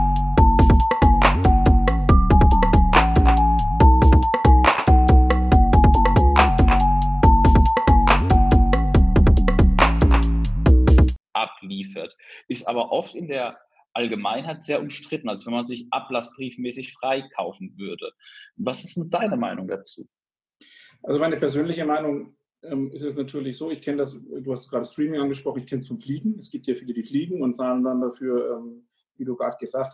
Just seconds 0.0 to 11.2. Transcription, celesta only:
0, 0, Header, 1, 2, 480
1, 0, Start_track
1, 0, Key_signature, 3, "minor"
1, 0, Tempo, 428571
1, 420, Time_signature, 4, 2, 24, 8
1, 12503, End_track
2, 0, Start_track
2, 0, Title_t, "Celesta"
2, 0, Program_c, 0, 8
2, 0, Note_on_c, 0, 80, 76
2, 391, Note_off_c, 0, 80, 0
2, 422, Note_on_c, 0, 81, 106
2, 872, Note_off_c, 0, 81, 0
2, 897, Note_on_c, 0, 81, 75
2, 1091, Note_off_c, 0, 81, 0
2, 1138, Note_on_c, 0, 80, 82
2, 1331, Note_off_c, 0, 80, 0
2, 1622, Note_on_c, 0, 78, 85
2, 2298, Note_off_c, 0, 78, 0
2, 2340, Note_on_c, 0, 86, 92
2, 2533, Note_off_c, 0, 86, 0
2, 2583, Note_on_c, 0, 80, 83
2, 2774, Note_off_c, 0, 80, 0
2, 2817, Note_on_c, 0, 81, 86
2, 3011, Note_off_c, 0, 81, 0
2, 3061, Note_on_c, 0, 80, 65
2, 3253, Note_off_c, 0, 80, 0
2, 3300, Note_on_c, 0, 78, 79
2, 3638, Note_off_c, 0, 78, 0
2, 3657, Note_on_c, 0, 78, 78
2, 3754, Note_off_c, 0, 78, 0
2, 3782, Note_on_c, 0, 80, 76
2, 4232, Note_off_c, 0, 80, 0
2, 4259, Note_on_c, 0, 81, 108
2, 4711, Note_off_c, 0, 81, 0
2, 4739, Note_on_c, 0, 81, 82
2, 4932, Note_off_c, 0, 81, 0
2, 4979, Note_on_c, 0, 80, 78
2, 5171, Note_off_c, 0, 80, 0
2, 5461, Note_on_c, 0, 78, 89
2, 6137, Note_off_c, 0, 78, 0
2, 6178, Note_on_c, 0, 78, 92
2, 6371, Note_off_c, 0, 78, 0
2, 6422, Note_on_c, 0, 80, 77
2, 6613, Note_off_c, 0, 80, 0
2, 6663, Note_on_c, 0, 81, 84
2, 6854, Note_off_c, 0, 81, 0
2, 6902, Note_on_c, 0, 80, 68
2, 7094, Note_off_c, 0, 80, 0
2, 7142, Note_on_c, 0, 78, 78
2, 7480, Note_off_c, 0, 78, 0
2, 7507, Note_on_c, 0, 78, 75
2, 7601, Note_off_c, 0, 78, 0
2, 7622, Note_on_c, 0, 80, 77
2, 8072, Note_off_c, 0, 80, 0
2, 8102, Note_on_c, 0, 81, 106
2, 8552, Note_off_c, 0, 81, 0
2, 8578, Note_on_c, 0, 81, 75
2, 8771, Note_off_c, 0, 81, 0
2, 8817, Note_on_c, 0, 80, 81
2, 9010, Note_off_c, 0, 80, 0
2, 9300, Note_on_c, 0, 78, 87
2, 9977, Note_off_c, 0, 78, 0
2, 12503, End_track
0, 0, End_of_file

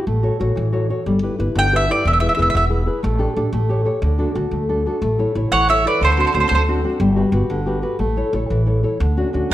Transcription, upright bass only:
0, 0, Header, 1, 2, 480
1, 0, Start_track
1, 0, Key_signature, 2, "major"
1, 0, Tempo, 331309
1, 90, Time_signature, 6, 3, 24, 8
1, 13814, End_track
2, 0, Start_track
2, 0, Title_t, "Upright bass"
2, 0, Program_c, 0, 32
2, 99, Note_on_c, 0, 33, 83
2, 408, Note_off_c, 0, 33, 0
2, 587, Note_on_c, 0, 33, 82
2, 737, Note_off_c, 0, 33, 0
2, 827, Note_on_c, 0, 33, 81
2, 1292, Note_off_c, 0, 33, 0
2, 1539, Note_on_c, 0, 31, 82
2, 1852, Note_off_c, 0, 31, 0
2, 2024, Note_on_c, 0, 31, 87
2, 2176, Note_off_c, 0, 31, 0
2, 2252, Note_on_c, 0, 31, 86
2, 2717, Note_off_c, 0, 31, 0
2, 2974, Note_on_c, 0, 28, 88
2, 3282, Note_off_c, 0, 28, 0
2, 3462, Note_on_c, 0, 28, 88
2, 3610, Note_off_c, 0, 28, 0
2, 3692, Note_on_c, 0, 28, 90
2, 4153, Note_off_c, 0, 28, 0
2, 4403, Note_on_c, 0, 33, 95
2, 4712, Note_off_c, 0, 33, 0
2, 4875, Note_on_c, 0, 33, 81
2, 5030, Note_off_c, 0, 33, 0
2, 5108, Note_on_c, 0, 33, 87
2, 5576, Note_off_c, 0, 33, 0
2, 5823, Note_on_c, 0, 38, 92
2, 6140, Note_off_c, 0, 38, 0
2, 6308, Note_on_c, 0, 38, 78
2, 6467, Note_off_c, 0, 38, 0
2, 6540, Note_on_c, 0, 38, 75
2, 7017, Note_off_c, 0, 38, 0
2, 7268, Note_on_c, 0, 33, 84
2, 7586, Note_off_c, 0, 33, 0
2, 7755, Note_on_c, 0, 33, 81
2, 7914, Note_off_c, 0, 33, 0
2, 7989, Note_on_c, 0, 33, 78
2, 8460, Note_off_c, 0, 33, 0
2, 8710, Note_on_c, 0, 38, 82
2, 9023, Note_off_c, 0, 38, 0
2, 9194, Note_on_c, 0, 38, 91
2, 9349, Note_off_c, 0, 38, 0
2, 9430, Note_on_c, 0, 38, 74
2, 9894, Note_off_c, 0, 38, 0
2, 10137, Note_on_c, 0, 31, 96
2, 10450, Note_off_c, 0, 31, 0
2, 10606, Note_on_c, 0, 31, 92
2, 10766, Note_off_c, 0, 31, 0
2, 10861, Note_on_c, 0, 31, 76
2, 11330, Note_off_c, 0, 31, 0
2, 11575, Note_on_c, 0, 33, 76
2, 11893, Note_off_c, 0, 33, 0
2, 12068, Note_on_c, 0, 33, 81
2, 12225, Note_off_c, 0, 33, 0
2, 12319, Note_on_c, 0, 33, 76
2, 12790, Note_off_c, 0, 33, 0
2, 13044, Note_on_c, 0, 38, 91
2, 13359, Note_off_c, 0, 38, 0
2, 13535, Note_on_c, 0, 38, 72
2, 13688, Note_off_c, 0, 38, 0
2, 13814, End_track
0, 0, End_of_file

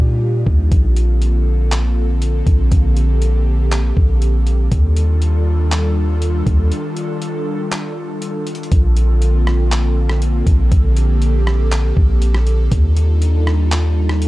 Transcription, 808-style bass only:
0, 0, Header, 1, 2, 480
1, 0, Start_track
1, 0, Key_signature, -2, "major"
1, 0, Tempo, 500000
1, 687, Time_signature, 4, 2, 24, 8
1, 13706, End_track
2, 0, Start_track
2, 0, Title_t, "808-style bass"
2, 0, Program_c, 0, 38
2, 0, Note_on_c, 0, 46, 103
2, 429, Note_off_c, 0, 46, 0
2, 446, Note_on_c, 0, 39, 104
2, 677, Note_off_c, 0, 39, 0
2, 687, Note_on_c, 0, 34, 113
2, 2329, Note_off_c, 0, 34, 0
2, 2367, Note_on_c, 0, 34, 106
2, 2597, Note_off_c, 0, 34, 0
2, 2608, Note_on_c, 0, 34, 112
2, 3769, Note_off_c, 0, 34, 0
2, 3809, Note_on_c, 0, 34, 104
2, 4499, Note_off_c, 0, 34, 0
2, 4528, Note_on_c, 0, 39, 108
2, 6169, Note_off_c, 0, 39, 0
2, 6206, Note_on_c, 0, 39, 113
2, 6447, Note_off_c, 0, 39, 0
2, 8368, Note_on_c, 0, 34, 118
2, 10009, Note_off_c, 0, 34, 0
2, 10047, Note_on_c, 0, 34, 111
2, 10278, Note_off_c, 0, 34, 0
2, 10288, Note_on_c, 0, 34, 112
2, 11449, Note_off_c, 0, 34, 0
2, 11488, Note_on_c, 0, 34, 105
2, 12179, Note_off_c, 0, 34, 0
2, 12208, Note_on_c, 0, 39, 112
2, 13706, Note_off_c, 0, 39, 0
2, 13706, End_track
0, 0, End_of_file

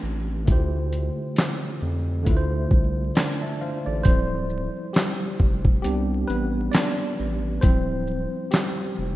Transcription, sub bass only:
0, 0, Header, 1, 2, 480
1, 0, Start_track
1, 0, Tempo, 895522
1, 254, Time_signature, 4, 2, 24, 8
1, 4907, End_track
2, 0, Start_track
2, 0, Title_t, "Sub bass"
2, 0, Program_c, 0, 38
2, 15, Note_on_c, 0, 33, 79
2, 256, Note_on_c, 0, 38, 104
2, 264, Note_off_c, 0, 33, 0
2, 589, Note_off_c, 0, 38, 0
2, 976, Note_on_c, 0, 41, 90
2, 1216, Note_on_c, 0, 38, 98
2, 1224, Note_off_c, 0, 41, 0
2, 1429, Note_off_c, 0, 38, 0
2, 1453, Note_on_c, 0, 36, 83
2, 1667, Note_off_c, 0, 36, 0
2, 2072, Note_on_c, 0, 33, 91
2, 2163, Note_off_c, 0, 33, 0
2, 2175, Note_on_c, 0, 26, 110
2, 2509, Note_off_c, 0, 26, 0
2, 2894, Note_on_c, 0, 29, 96
2, 3108, Note_off_c, 0, 29, 0
2, 3134, Note_on_c, 0, 36, 100
2, 3347, Note_off_c, 0, 36, 0
2, 3372, Note_on_c, 0, 33, 91
2, 3586, Note_off_c, 0, 33, 0
2, 3857, Note_on_c, 0, 33, 82
2, 4069, Note_off_c, 0, 33, 0
2, 4093, Note_on_c, 0, 26, 106
2, 4428, Note_off_c, 0, 26, 0
2, 4814, Note_on_c, 0, 29, 95
2, 4907, Note_off_c, 0, 29, 0
2, 4907, End_track
0, 0, End_of_file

